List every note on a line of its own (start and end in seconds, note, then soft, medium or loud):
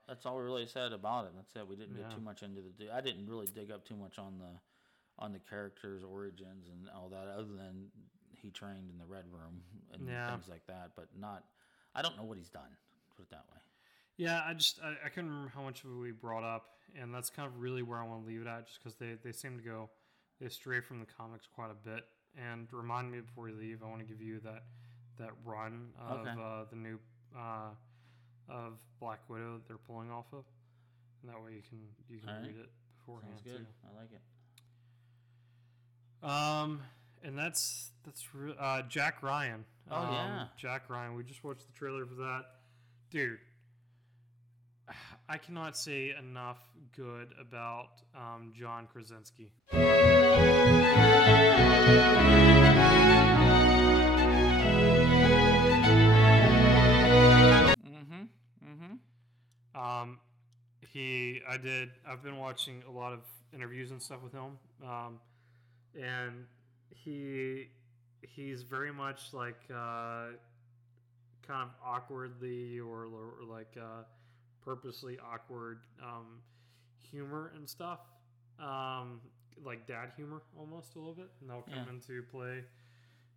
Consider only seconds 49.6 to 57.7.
49.73 49.82 E1 soft
49.73 49.83 E2 soft
49.73 50.04 B3 soft
49.73 50.05 G#4 soft
49.73 50.32 C#5 medium
49.73 50.17 E5 medium
50.05 50.14 E1 soft
50.05 50.13 E2 soft
50.05 50.35 B3 soft
50.05 50.36 G#4 soft
50.22 50.37 F#5 medium
50.35 50.45 E1 soft
50.35 50.44 E2 soft
50.35 50.66 B3 soft
50.35 50.66 G#4 soft
50.35 50.97 B4 soft
50.35 50.81 G#5 medium
50.67 50.75 E1 soft
50.67 50.75 E2 soft
50.67 50.96 B3 soft
50.67 50.96 G#4 soft
50.81 50.97 A5 medium
50.96 51.05 A1 medium
50.96 51.05 A2 soft
50.96 51.25 C#4 soft
50.96 51.26 A4 soft
50.96 51.58 A4 medium
50.96 51.26 F#5 medium
51.27 51.35 A1 soft
51.27 51.35 A2 medium
51.27 51.56 C#4 soft
51.27 51.56 A4 soft
51.27 51.57 E5 medium
51.57 51.66 B1 medium
51.57 51.66 B2 medium
51.57 51.86 B3 medium
51.57 52.18 F#4 medium
51.57 51.87 A4 soft
51.57 52.18 D#5 medium
51.87 51.96 B1 medium
51.87 51.96 B2 medium
51.87 52.17 B3 soft
51.87 52.17 A4 medium
52.18 52.74 C#2 medium
52.18 52.74 C#3 medium
52.18 52.74 G#3 medium
52.18 52.78 E4 medium
52.18 52.74 G#4 medium
52.18 52.62 E5 medium
52.64 52.70 F#5 medium
52.77 53.39 A1 medium
52.77 53.39 A2 medium
52.77 53.39 C#4 soft
52.77 53.37 F#4 medium
52.77 53.38 F#4 medium
52.77 53.08 G#5 medium
53.09 53.17 A5 medium
53.38 54.40 B1 soft
53.38 54.41 B2 soft
53.38 54.29 D#4 soft
53.38 54.43 D#4 soft
53.38 54.41 F#4 soft
53.38 53.99 F#5 medium
54.18 54.24 A5 medium
54.32 54.47 G#5 medium
54.49 54.64 F#5 soft
54.61 55.80 E1 soft
54.61 55.80 E2 soft
54.61 54.92 G#3 soft
54.61 54.92 G#4 soft
54.61 55.79 B4 soft
54.61 55.09 E5 medium
54.93 55.24 B3 soft
54.93 55.24 B4 soft
55.09 55.24 F#5 medium
55.24 55.54 G#3 soft
55.24 55.55 G#4 soft
55.24 55.69 G#5 medium
55.55 55.85 B3 soft
55.55 55.85 B4 soft
55.69 55.75 A5 medium
55.83 56.44 A1 soft
55.83 56.44 A2 soft
55.83 56.13 E4 soft
55.83 56.43 A4 soft
55.83 56.13 A4 soft
55.83 55.91 F#5 medium
56.14 56.45 C#4 soft
56.14 56.44 C#5 soft
56.14 56.44 E5 medium
56.43 57.04 B1 medium
56.43 57.04 B2 medium
56.43 56.73 A3 soft
56.43 56.75 F#4 soft
56.43 56.73 A4 soft
56.43 57.05 D#5 medium
56.74 57.05 B3 soft
56.74 57.05 A4 medium
56.74 57.04 B4 soft
57.04 57.63 B1 medium
57.04 57.63 B2 medium
57.04 57.63 D#4 medium
57.04 57.65 B4 medium
57.04 57.13 B4 medium
57.04 57.51 F#5 medium
57.36 57.66 A#4 medium
57.52 57.58 G#5 medium
57.66 57.74 E1 medium
57.66 57.74 E2 medium
57.66 57.74 C#4 medium
57.66 57.74 G#4 medium
57.66 57.74 C#5 medium
57.66 57.74 A#5 medium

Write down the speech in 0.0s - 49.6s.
That's all we really said about it. That's it. We didn't Yeah. get too much into the. I didn't really dig up too much on the, on the characters' origins and all that, other than he trained in the Red Room and Yeah. things like that. But not. I don't know what he's done. Put it that way. Yeah, I just I, I couldn't remember how much of it we brought up, and that's kind of really where I want to leave it at, just because they they seem to go they stray from the comics quite a bit. And remind me before we leave, I want to give you that that run of Okay. uh, the new uh, of Black Widow that they're pulling off of, and that way you can you can right. read it beforehand Sounds good. I like it. Um, and that's that's re- uh, Jack Ryan. Oh, um, yeah. Jack Ryan. We just watched the trailer for that, dude. I cannot say enough good about um, John Krasinski.